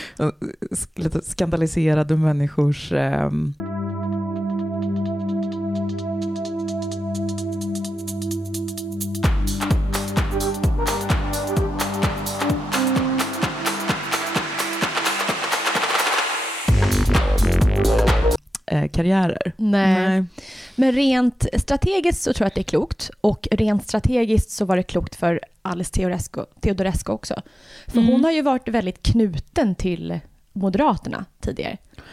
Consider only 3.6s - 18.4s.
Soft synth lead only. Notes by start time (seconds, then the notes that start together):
10.31 G4
10.40 G4
10.77 A#4
10.87 A#4
11.47 G4
11.57 G4
12.40 D4
12.73 C4
17.75 G4
17.85 G4
18.22 A#4
18.31 A#4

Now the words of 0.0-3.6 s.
lite skandaliserade människors eh,